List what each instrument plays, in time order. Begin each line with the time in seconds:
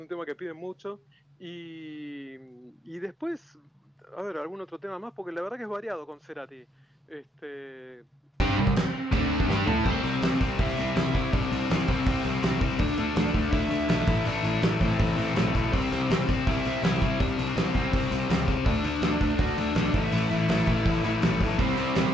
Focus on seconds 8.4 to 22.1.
Already playing: lead electric guitar C4 C5
8.40 picked electric bass G2, overdriven electric guitar G3 D4 G4
8.57 picked electric bass C2, overdriven electric guitar C3 G3
8.67 kick
8.76 snare, crash
9.11 picked electric bass D2, overdriven electric guitar D3 A3 D4, kick, crash
9.40 kick
9.48 picked electric bass G2, overdriven electric guitar G3 D4 G4, snare
9.66 picked electric bass A2, overdriven electric guitar A3 E4 A4, floor tom
9.84 picked electric bass C2, overdriven electric guitar C3 G3 C4, lead electric guitar C4 C5, kick, crash
10.03 picked electric bass C2, overdriven electric guitar C3 G3 C4, open hi-hat
10.22 picked electric bass C2, overdriven electric guitar C3 G3 C4, snare, open hi-hat
10.40 picked electric bass C2, overdriven electric guitar C3 G3 C4, kick, open hi-hat
10.59 picked electric bass C2, overdriven electric guitar C3 G3 C4, lead electric guitar E4 E5, kick, open hi-hat
10.77 picked electric bass C2, overdriven electric guitar C3 G3 C4, open hi-hat
10.95 picked electric bass C2, overdriven electric guitar C3 G3 C4, lead electric guitar E4 E5, snare, open hi-hat
11.14 overdriven electric guitar C3 G3 C4, kick, open hi-hat
11.32 picked electric bass C2, overdriven electric guitar C3 G3 C4, lead electric guitar D4 D5, kick, open hi-hat
11.51 picked electric bass C2, overdriven electric guitar C3 G3 C4, open hi-hat
11.69 picked electric bass C2, overdriven electric guitar C3 G3 C4, snare, open hi-hat
11.87 picked electric bass C2, overdriven electric guitar C3 G3 C4, lead electric guitar C4 C5, kick, open hi-hat
12.06 picked electric bass C2, overdriven electric guitar C3 G3 C4, kick, open hi-hat
12.24 picked electric bass C2, overdriven electric guitar C3 G3 C4, open hi-hat
12.42 picked electric bass C2, overdriven electric guitar C3 G3 C4, snare, open hi-hat
12.60 overdriven electric guitar C3 G3 C4, kick, open hi-hat
12.79 picked electric bass D2, overdriven electric guitar D3 A3 D4, lead electric guitar D4 D5, kick, open hi-hat
12.97 picked electric bass D2, overdriven electric guitar D3 A3 D4, open hi-hat
13.16 picked electric bass D2, overdriven electric guitar D3 A3 D4, snare, open hi-hat
13.34 picked electric bass D2, overdriven electric guitar D3 A3 D4, kick, open hi-hat
13.51 picked electric bass D2, overdriven electric guitar D3 A3 D4, lead electric guitar E4 E5, kick, open hi-hat
13.69 picked electric bass D2, overdriven electric guitar D3 A3 D4, open hi-hat
13.88 picked electric bass B1, overdriven electric guitar D3 A3 D4, lead electric guitar E4 E5, snare, open hi-hat
14.07 picked electric bass A1, overdriven electric guitar A2 E3 A3, kick, open hi-hat
14.25 picked electric bass A1, overdriven electric guitar A2 E3 A3, lead electric guitar D4 D5, open hi-hat
14.44 picked electric bass A1, overdriven electric guitar A2 E3 A3, open hi-hat
14.62 picked electric bass A1, overdriven electric guitar A2 E3 A3, snare, open hi-hat
14.80 picked electric bass A1, overdriven electric guitar A2 E3 A3, lead electric guitar C4 C5, kick, open hi-hat
14.99 picked electric bass A1, overdriven electric guitar A2 E3 A3, kick, open hi-hat
15.17 picked electric bass A1, overdriven electric guitar A2 E3 A3, open hi-hat
15.35 picked electric bass B1, overdriven electric guitar A2 E3 A3, snare, open hi-hat
15.55 overdriven electric guitar A2 E3 A3, kick, open hi-hat
15.72 picked electric bass C2, overdriven electric guitar C3 G3 C4, lead electric guitar C4 C5, kick, open hi-hat
15.91 picked electric bass C2, overdriven electric guitar C3 G3 C4, open hi-hat
16.09 picked electric bass C2, overdriven electric guitar C3 G3 C4, snare, open hi-hat
16.27 picked electric bass C2, overdriven electric guitar C3 G3 C4, kick, open hi-hat
16.47 picked electric bass C2, overdriven electric guitar C3 G3 C4, lead electric guitar E4 E5, kick, open hi-hat
16.65 picked electric bass C2, overdriven electric guitar C3 G3 C4, open hi-hat
16.83 picked electric bass C2, overdriven electric guitar C3 G3 C4, lead electric guitar E4 E5, snare, open hi-hat
17.01 overdriven electric guitar C3 G3 C4, kick, open hi-hat
17.19 picked electric bass C2, overdriven electric guitar C3 G3 C4, lead electric guitar D4 D5, kick, open hi-hat
17.38 picked electric bass C2, overdriven electric guitar C3 G3 C4, open hi-hat
17.56 picked electric bass C2, overdriven electric guitar C3 G3 C4, snare, open hi-hat
17.74 picked electric bass C2, overdriven electric guitar C3 G3 C4, lead electric guitar C4 C5, kick, open hi-hat
17.92 picked electric bass C2, overdriven electric guitar C3 G3 C4, kick, open hi-hat
18.11 picked electric bass C2, overdriven electric guitar C3 G3 C4, open hi-hat
18.29 picked electric bass C#2, overdriven electric guitar C3 G3 C4, snare, open hi-hat
18.47 overdriven electric guitar C3 G3 C4, kick, open hi-hat
18.66 picked electric bass D2, overdriven electric guitar D3 A3 D4, lead electric guitar D4 D5, kick, open hi-hat
18.84 picked electric bass D2, overdriven electric guitar D3 A3 D4, open hi-hat
19.02 picked electric bass D2, overdriven electric guitar D3 A3 D4, snare, open hi-hat
19.21 picked electric bass D2, overdriven electric guitar D3 A3 D4, kick, open hi-hat
19.39 picked electric bass D2, overdriven electric guitar D3 A3 D4, lead electric guitar F#4 F#5, kick, open hi-hat
19.57 picked electric bass D2, overdriven electric guitar D3 A3 D4, lead electric guitar D4 D5, open hi-hat
19.75 picked electric bass B1, overdriven electric guitar D3 A3 D4, snare, open hi-hat
19.94 picked electric bass A1, overdriven electric guitar A2 E3 A3, lead electric guitar E4 E5, kick, open hi-hat
20.12 picked electric bass A1, overdriven electric guitar A2 E3 A3, open hi-hat
20.30 picked electric bass A1, overdriven electric guitar A2 E3 A3, open hi-hat
20.49 picked electric bass A1, overdriven electric guitar A2 E3 A3, snare, open hi-hat
20.67 picked electric bass A1, overdriven electric guitar A2 E3 A3, kick, open hi-hat
20.86 picked electric bass A1, overdriven electric guitar A2 E3 A3, kick, open hi-hat
21.04 picked electric bass A1, overdriven electric guitar A2 E3 A3, open hi-hat
21.22 picked electric bass B1, overdriven electric guitar A2 E3 A3, snare, open hi-hat
21.40 overdriven electric guitar A2 E3 A3, kick, open hi-hat
21.58 picked electric bass C2, overdriven electric guitar C3 G3 C4, lead electric guitar C4 C5, kick, open hi-hat
21.77 picked electric bass C2, overdriven electric guitar C3 G3 C4, open hi-hat
21.95 picked electric bass C2, overdriven electric guitar C3 G3 C4, snare, open hi-hat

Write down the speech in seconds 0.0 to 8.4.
un tema que piden mucho. Y, y después, a ver, algún otro tema más, porque la verdad que es variado con Cerati. Este,